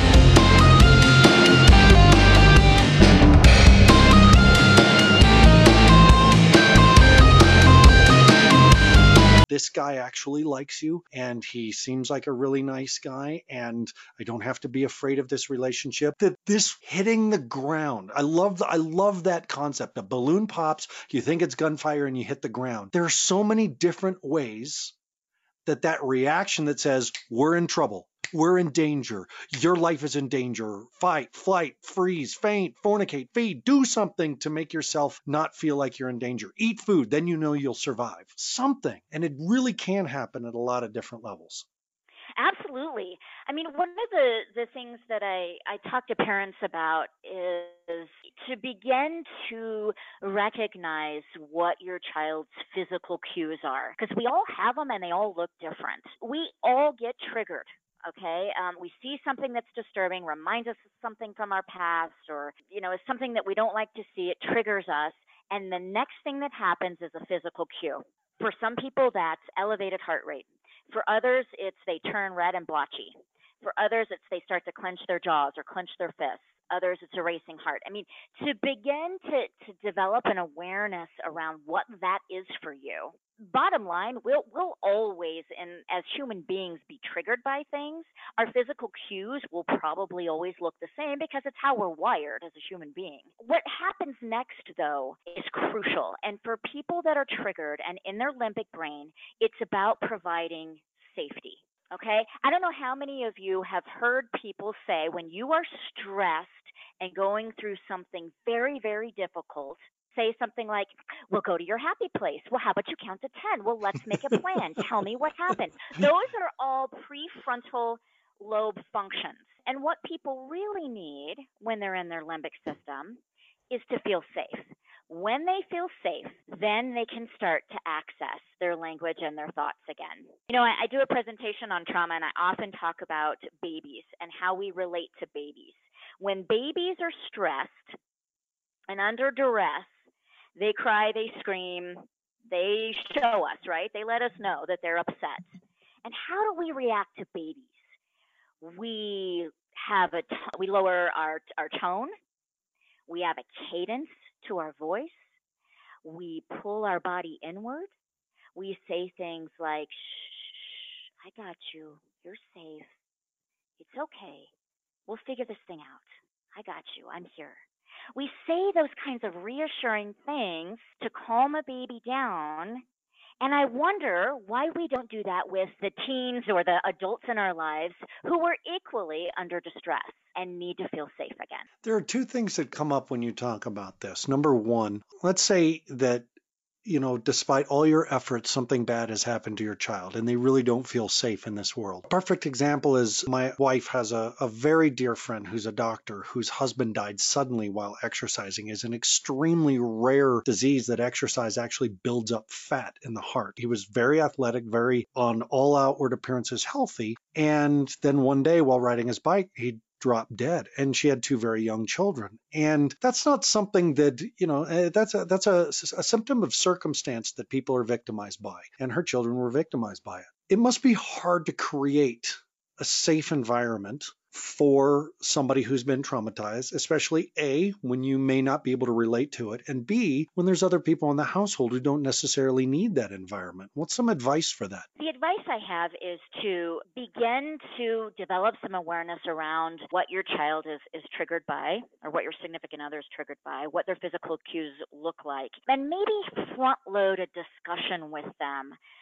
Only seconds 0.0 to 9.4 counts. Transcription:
Already playing: fingered electric bass F1, distorted electric guitar F2 C3 F3
0.13 fingered electric bass F1, distorted electric guitar F2 C3, clean electric guitar F3 A3 C4 F4, kick, ride
0.36 distorted electric guitar F2 C3 F3, lead electric guitar C5, snare, ride
0.58 distorted electric guitar F2 C3, lead electric guitar D#5, ride
0.80 fingered electric bass F1, distorted electric guitar F2 C3, clean electric guitar F3 A3 C4 F4, lead electric guitar F5, kick, ride
1.02 distorted electric guitar F2 C3, ride
1.23 distorted electric guitar F2 C3, clean electric guitar F3 A3 C4 F4, snare, ride
1.27 distorted electric guitar F3
1.46 distorted electric guitar F2 C3, ride
1.68 fingered electric bass G1, distorted electric guitar G2 D3 G3, kick, ride
1.73 lead electric guitar G4
1.90 fingered electric bass G1, distorted electric guitar G2 D3, clean electric guitar G3 B3 D4 G4, kick, ride
1.95 lead electric guitar F4
2.12 distorted electric guitar G2 D3 G3, lead electric guitar G4, snare, ride
2.35 distorted electric guitar G2 D3, lead electric guitar G4, ride
2.56 fingered electric bass G1, distorted electric guitar G2 D3, clean electric guitar G3 B3 D4 G4, kick, ride
2.78 distorted electric guitar G2 D3, ride
2.99 fingered electric bass F1, distorted electric guitar G2 D3 G3, clean electric guitar G3 B3 D4 G4, snare
3.11 high tom
3.21 fingered electric bass D1, distorted electric guitar G2 D3, mid tom
3.34 floor tom
3.44 fingered electric bass C1, distorted electric guitar C2 G2 C3, kick, crash
3.66 fingered electric bass C1, distorted electric guitar C2 G2, kick, ride
3.88 distorted electric guitar C2 G2 C3, lead electric guitar C5, snare, ride
4.11 distorted electric guitar C2 G2, lead electric guitar D#5, ride
4.33 fingered electric bass C1, distorted electric guitar C2 G2, lead electric guitar F5, kick, ride
4.55 distorted electric guitar C2 G2, ride
4.77 distorted electric guitar C2 G2 C3, snare, ride
4.99 distorted electric guitar C2 G2, ride
5.21 fingered electric bass A1, distorted electric guitar A2 E3 A3, lead electric guitar G4, kick, ride
5.43 fingered electric bass A1, distorted electric guitar A2 E3, lead electric guitar D#4, kick, ride
5.65 distorted electric guitar A2 E3 A3, lead electric guitar G4, snare, ride
5.87 distorted electric guitar A2 E3, lead electric guitar C5, ride
6.08 fingered electric bass A1, distorted electric guitar A2 E3, kick, ride
6.31 distorted electric guitar A2 E3, ride
6.52 distorted electric guitar A2 E3 A3, snare, ride
6.57 lead electric guitar G5
6.75 fingered electric bass A1, distorted electric guitar A2 E3, lead electric guitar C5, ride
6.96 fingered electric bass F1, distorted electric guitar F2 C3 F3, kick, ride
7.01 lead electric guitar G5
7.18 fingered electric bass F1, distorted electric guitar F2 C3, lead electric guitar D#5, kick, ride
7.40 distorted electric guitar F2 C3 F3, lead electric guitar G5, snare, ride
7.62 distorted electric guitar F2 C3, ride
7.67 lead electric guitar C5
7.84 fingered electric bass F1, distorted electric guitar F2 C3, kick, ride
7.89 lead electric guitar G5
8.06 distorted electric guitar F2 C3, lead electric guitar D#5, ride
8.28 distorted electric guitar F2 C3 F3, lead electric guitar G5, snare, ride
8.50 distorted electric guitar F2 C3, lead electric guitar C5, ride
8.72 fingered electric bass G1, distorted electric guitar G2 D3 G3, lead electric guitar G5, kick, ride
8.94 fingered electric bass G1, distorted electric guitar G2 D3, lead electric guitar F5, kick, ride
9.16 distorted electric guitar G2 D3 G3, lead electric guitar B4, snare, ride
9.38 distorted electric guitar G2 D3, ride

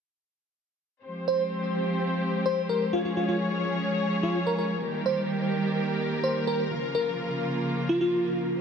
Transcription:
1.04 string section F3 G#3 C4 G4 C5
1.28 fm electric piano C5
2.46 fm electric piano C5
2.69 fm electric piano A#4
2.93 string section F3 C#4 G#4 C#5, fm electric piano F4
3.05 fm electric piano F4
3.17 fm electric piano F4
3.29 fm electric piano F4
4.23 fm electric piano F4
4.47 fm electric piano A#4
4.58 fm electric piano A#4
4.82 string section D#3 G3 A#3 G4 A#4
5.06 fm electric piano C5
6.24 fm electric piano C5
6.47 fm electric piano A#4
6.71 string section C#3 F3 A#3 F4
6.95 fm electric piano A#4
7.89 fm electric piano F4
8.01 fm electric piano F4

